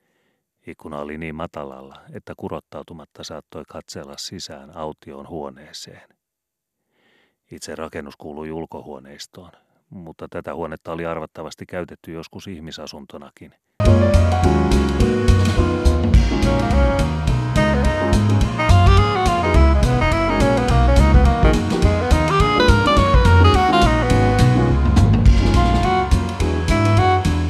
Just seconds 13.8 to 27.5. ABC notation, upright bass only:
X:1
M:4/4
L:1/8
Q:"Swing" 1/4=210
K:C#mix
V:1 name="Upright bass" clef=bass
F,,2 E,,2 D,,2 C,,2 | G,,2 F,,2 E,,2 D,,2 | [K:Ebm] G,,,2 B,,,2 (3D,, B,,, G,,, E,,2 | =B,,,2 ^C,,2 ^F,,2 ^G,,2 |
B,,2 G,,2 A,,2 F,,2 | D,,2 (3C,, A,,, _F,,, G,,,2 B,,,2 | =B,,,2 D,,2 ^D,,2 ^F,, z | F,,2 E,,2 B,, z A,, z |
G,,2 F,,2 E,,2 B,,,2 | A,,,2 C,,2 D,,2 A,,,2 | [K:F#] F,,,2 A,,,2 C,,2 E,,2 | =E,,2 G,,2 F,,2 E,,2 |]